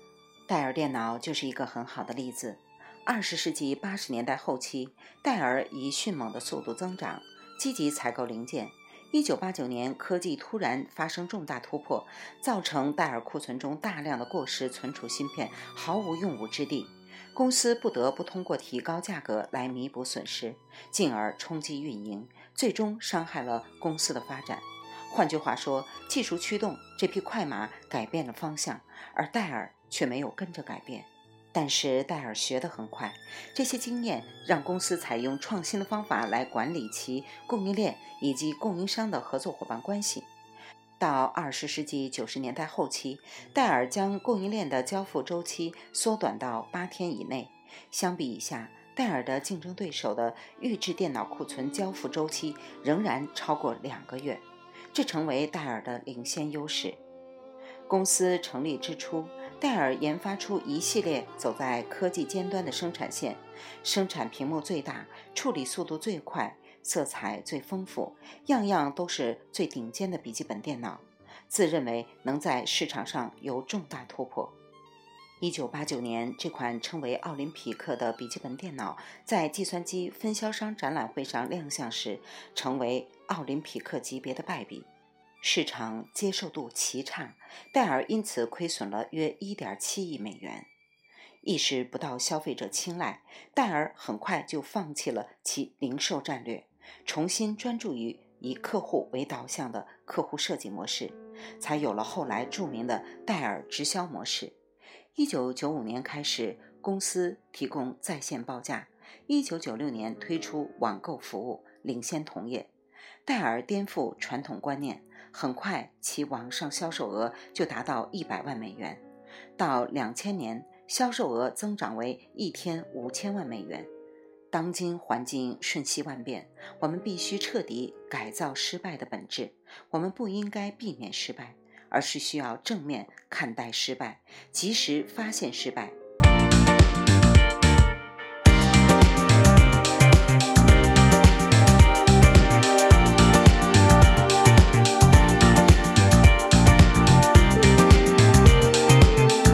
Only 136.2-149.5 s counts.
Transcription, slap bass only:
X:1
M:4/4
L:1/16
Q:"Swing 16ths" 1/4=108
K:Cdor
V:1 name="Slap bass" clef=bass
B,,, z B,,, z3 G,, B,,, z2 D,, z4 z | C,, z C,, z3 A,, C,, C,, z2 C, z C, z B,,, | C,, z C,, z3 A,, C,, z2 C,,2 z B,, z2 | B,,, z B,,, z3 G,, B,,, B,,, z2 B,, z B,, z F,,, |
B,,, z B,,, z3 G,, B,,, z2 B,,,2 z B,,, F,,, z | C,, z C,, z3 A,, C,, C,, z2 C, z C, z B,,, |]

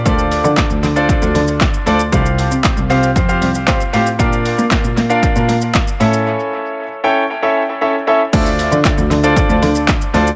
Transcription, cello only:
X:1
M:4/4
L:1/16
Q:1/4=116
K:Dm
V:1 name="Cello" clef=bass
D,,2 z D, z D,, D,2 z D,, D,2 z2 D,,2 | C,,2 z C, z C,, C,2 F,,2 C,,2 z2 A,,2 | B,,2 z B, z B,, B,2 z B,, B,2 z2 A,,2 | z16 |
D,,2 z D, z D,, D,2 z D,, D,2 z2 D,,2 |]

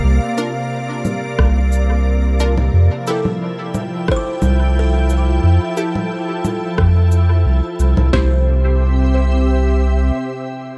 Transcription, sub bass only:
X:1
M:4/4
L:1/16
Q:"Swing 16ths" 1/4=89
K:Cmix
V:1 name="Sub bass" clef=bass
C,, z6 z C,,8 | F,, z8 z C,,6 | F,, z6 z F,,4 C,, z C,, C,, | C,,12 z4 |]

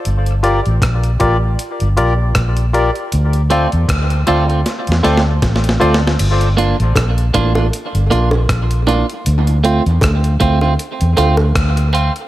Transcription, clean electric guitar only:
X:1
M:4/4
L:1/16
Q:"Swing 16ths" 1/4=78
K:Gdor
V:1 name="Clean electric guitar"
z16 | z2 [A,CF] z3 [A,CF] [A,CF] z2 [A,CF] z3 [A,CF] z | z2 [B,DF] z3 [B,DF] [B,DF] z2 [B,DF] z3 [B,DF] z | z2 [A,CF] z3 [A,CF] [A,CF] z2 [A,CF] z3 [A,CF] z |]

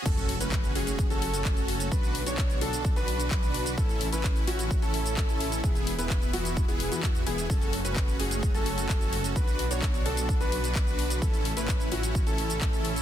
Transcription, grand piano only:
X:1
M:4/4
L:1/16
Q:1/4=129
K:A
V:1 name="Grand piano"
A3 B3 G3 A3 z4 | B3 c3 A3 B3 z4 | A3 B3 F3 A3 z4 | G3 B3 F3 G2 F3 G2 |
A3 B3 G3 A3 A4 | B3 c3 A3 B3 z4 | A3 B3 F3 A3 z4 |]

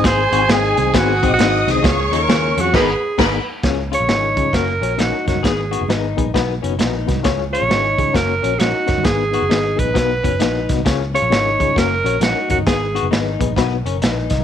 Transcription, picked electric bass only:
X:1
M:4/4
L:1/16
Q:"Swing" 1/4=133
K:G#dor
V:1 name="Picked electric bass" clef=bass
G,,,2 G,,,2 G,,,2 ^B,,,2 G,,,3 A,,, G,,,2 B,,,2 | C,,2 D,,2 D,,2 E,,2 G,,,2 z2 G,,,2 z2 | C,,3 A,,, G,,,2 C,2 F,,,2 A,,,2 A,,, z F,,, =G,,, | G,,,3 F,,, G,,,2 A,,,2 B,,,2 F,,,2 A,,,2 ^B,,,2 |
C,,3 A,,, G,,,2 C,2 F,,,2 A,,,2 A,,, z F,,, =G,,, | G,,,3 F,,, G,,,2 A,,,2 B,,,2 F,,,2 A,,,2 ^B,,,2 | C,,3 A,,, G,,,2 C,2 F,,,2 A,,,2 A,,, z F,,, =G,,, | G,,,3 F,,, G,,,2 A,,,2 B,,,2 F,,,2 A,,,2 ^B,,,2 |]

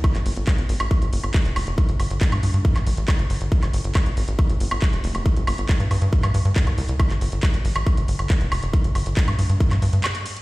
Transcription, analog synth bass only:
X:1
M:4/4
L:1/16
Q:1/4=138
K:none
V:1 name="Analog synth bass" clef=bass
z G,,, G,,, G,,, z _A,,, A,,, A,,, z G,,, G,,, G,,, z F,,, F,,, F,,, | z G,,, G,,, G,,, z G,, G,, G,, z _A,,, A,,, A,,, z G,,, G,,, G,,, | z G,,, G,,, G,,, z _A,,, A,,, A,,, z G,,, G,,, G,,, z F,,, F,,, F,,, | z G,,, G,,, G,,, z G,, G,, G,, z G,, G,, G,, z C,, C,, C,, |
z G,,, G,,, G,,, z _A,,, A,,, A,,, z G,,, G,,, G,,, z F,,, F,,, F,,, | z G,,, G,,, G,,, z G,, G,, G,, z G,, G,, G,, z4 |]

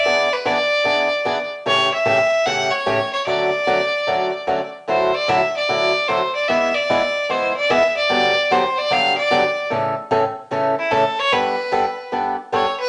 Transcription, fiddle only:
X:1
M:4/4
L:1/8
Q:"Swing" 1/4=149
K:D
V:1 name="Fiddle"
d B d4- d z | c e3 f c2 c | d6- d z | =c d e d3 c d |
e d3 =c d e d- | d2 =c d =f d3 | z4 z E A c | B4 z2 c B |]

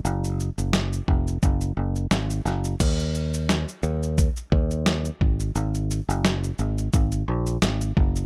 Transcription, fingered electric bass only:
X:1
M:4/4
L:1/16
Q:"Swing 16ths" 1/4=87
K:F#
V:1 name="Fingered electric bass" clef=bass
F,,,3 F,,,3 E,,,2 F,,,2 F,,,2 G,,,2 F,,,2 | D,,4- D,, z D,,3 z D,,4 G,,,2 | G,,,3 F,,,3 G,,,2 G,,,2 A,,,2 G,,,2 F,,,2 |]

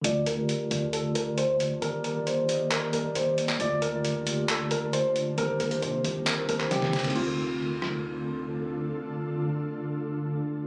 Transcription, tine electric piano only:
X:1
M:4/4
L:1/16
Q:1/4=135
K:Dphr
V:1 name="Tine electric piano"
[D,A,Fd]2 z [D,A,FG]2 z [D,A,Fd]3 z [D,A,Fd]4- [D,A,Fd] z | [E,B,Gd]2 z [E,B,Gd]2 z [E,B,Ge]3 z [E,B,Gd]4- [E,B,Gd] z | [D,A,Fd]2 z [D,A,Fd]2 z [D,A,FG]3 z [D,A,Fd]4- [D,A,Fd] z | [E,B,Gc]2 z [E,B,Gc]2 z [E,B,GB]3 z [E,B,Gc]4- [E,B,Gc] z |
[D,A,FA]16- | [D,A,FA]16 |]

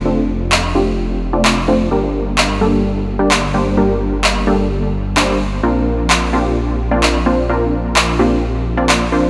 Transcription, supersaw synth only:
X:1
M:4/4
L:1/16
Q:1/4=129
K:Gm
V:1 name="Supersaw synth"
[A,CDFA]6 [A,CDFG]4 z [A,CDFd]2 z [A,CDFc]2 | [G,B,DGB]6 [G,B,DGA]4 z [G,B,DGd]2 z [G,B,DGc]2 | [G,B,DGB]6 [G,B,DGA]4 z2 [G,B,DGc]2 z2 | [B,CDFB]6 [B,CDFG]4 z [B,CDFd]2 z [B,CDFc]2 |
[B,CDFB]6 [B,CDFG]4 z [B,CDFd]2 z [B,CDFc]2 |]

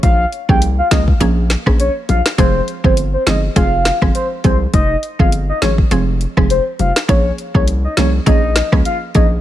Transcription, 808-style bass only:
X:1
M:4/4
L:1/16
Q:"Swing 16ths" 1/4=102
K:Fm
V:1 name="808-style bass" clef=bass
B,,,2 z C,,3 D,,2 B,,,3 B,,,2 z B,,, z | F,,,2 z G,,,3 G,,,2 F,,,3 G,,, z2 C,,2 | F,,,2 z G,,,3 A,,,2 F,,,3 F,,,2 z F,,, z | B,,,2 z C,,3 C,,2 B,,,3 D,, z2 B,,,2 |]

